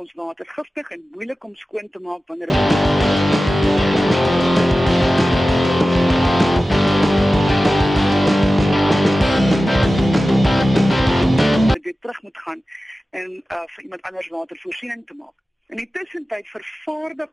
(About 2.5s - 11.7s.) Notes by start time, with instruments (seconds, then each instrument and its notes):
Already playing: distorted electric guitar G2 D3 G3 B3 D4
2.53 picked electric bass G1, overdriven electric guitar G2 D3 G3, kick, crash
2.67 picked electric bass G1, overdriven electric guitar G2 D3 G3, crash
2.71 snare
2.85 picked electric bass G1, kick, crash
2.99 picked electric bass G1, overdriven electric guitar G2 D3 G3, distorted electric guitar G2 D3 G3 B3, kick, crash
3.03 distorted electric guitar D4
3.15 picked electric bass G1, crash
3.31 picked electric bass G2, snare, crash
3.47 kick, crash
3.62 picked electric bass G1, distorted electric guitar G2 D3 G3 B3 D4, kick, crash
3.77 overdriven electric guitar G2 D3 G3, kick, crash
3.93 picked electric bass G1, overdriven electric guitar G2 D3 G3, snare
4.08 picked electric bass F1, distorted electric guitar F2 C3 F3 A3, overdriven electric guitar F2 C3 F3, snare
4.12 distorted electric guitar C4
4.24 picked electric bass F1, crash
4.40 picked electric bass F1, crash
4.55 picked electric bass F1, snare, crash
4.70 picked electric bass F1, distorted electric guitar C3 F3 A3 C4, kick, crash
4.75 distorted electric guitar F2
4.86 picked electric bass F1, overdriven electric guitar F2 C3 F3, kick, crash
5.01 picked electric bass F1, overdriven electric guitar C3 F3, kick, crash
5.05 overdriven electric guitar F2
5.18 picked electric bass F1, snare, crash
5.32 picked electric bass F1, overdriven electric guitar F2 C3 F3, distorted electric guitar F2 C3, kick, crash
5.36 distorted electric guitar F3 A3 C4
5.48 picked electric bass F1, kick, crash
5.65 picked electric bass F1, crash
5.80 picked electric bass F2, snare, crash
5.95 distorted electric guitar C3 F3 A3 C4, kick, crash
6.00 distorted electric guitar F2
6.08 picked electric bass F1, overdriven electric guitar F2 C3 F3, kick, crash
6.23 overdriven electric guitar C3 F3, kick, crash
6.27 overdriven electric guitar F2
6.40 picked electric bass F1, snare, crash
6.56 kick, crash
6.70 picked electric bass G1, overdriven electric guitar G2 D3 G3, distorted electric guitar G2 D3, kick, crash
6.74 distorted electric guitar G3 B3 D4
6.87 picked electric bass G1, crash
7.02 picked electric bass G1, snare, crash
7.18 picked electric bass G1, kick, crash
7.33 picked electric bass G1, distorted electric guitar G2 D3 G3 B3, kick, crash
7.37 distorted electric guitar D4
7.48 picked electric bass G1, overdriven electric guitar D3 G3, kick, crash
7.52 overdriven electric guitar G2
7.65 picked electric bass G1, overdriven electric guitar G2 D3 G3, snare, crash
7.80 picked electric bass G1, kick, crash
7.96 picked electric bass G1, overdriven electric guitar G2 D3, distorted electric guitar G2 D3 G3 B3 D4, kick, crash
8.00 overdriven electric guitar G3
8.12 picked electric bass G1, crash
8.27 picked electric bass G2, snare, crash
8.43 kick, crash
8.58 picked electric bass G1, distorted electric guitar G2 D3 G3 B3 D4, kick, snare
8.72 overdriven electric guitar D3 G3
8.77 overdriven electric guitar G2
8.89 picked electric bass G1, overdriven electric guitar G2 D3 G3, snare
9.05 snare
9.20 picked electric bass C2, distorted electric guitar C3 E3 G3, overdriven electric guitar C3 G3 C4, kick, crash
9.36 picked electric bass C2, overdriven electric guitar C3 G3, distorted electric guitar C3 E3, crash
9.51 picked electric bass C2, distorted electric guitar C3 E3, overdriven electric guitar C3 G3, snare, crash
9.67 picked electric bass C2, overdriven electric guitar C3 G3 C4, distorted electric guitar C3 E3 G3, crash
9.75 kick
9.83 picked electric bass C2, overdriven electric guitar C3 G3, distorted electric guitar C3 E3, kick, crash
9.98 picked electric bass C2, overdriven electric guitar C3 G3, distorted electric guitar C3 E3, kick, crash
10.13 picked electric bass C2, distorted electric guitar C3 E3, overdriven electric guitar C3 G3, snare, crash
10.29 overdriven electric guitar C3 G3, distorted electric guitar C3 E3, crash
10.45 picked electric bass C2, distorted electric guitar C3 E3 G3, overdriven electric guitar C3 G3 C4, kick, crash
10.60 picked electric bass C2, distorted electric guitar C3 E3, overdriven electric guitar C3 G3, crash
10.75 picked electric bass C2, distorted electric guitar C3 E3, overdriven electric guitar C3 G3, snare, crash
10.90 picked electric bass C2, overdriven electric guitar C3 G3 C4, distorted electric guitar C3 E3 G3, crash
10.99 kick
11.06 picked electric bass F1, overdriven electric guitar F2 C3 F3, distorted electric guitar F3 C4 F4, kick, crash
11.22 picked electric bass A1, overdriven electric guitar F2 C3, distorted electric guitar F3 C4, kick, crash
11.37 picked electric bass D2, distorted electric guitar D3 A3 D4, overdriven electric guitar D3 A3 D4, snare, crash
11.53 picked electric bass B1, distorted electric guitar D3 A3, overdriven electric guitar D3 A3, crash
11.69 picked electric bass C2, overdriven electric guitar C3 G3 C4, distorted electric guitar C3 G3 C4, kick, crash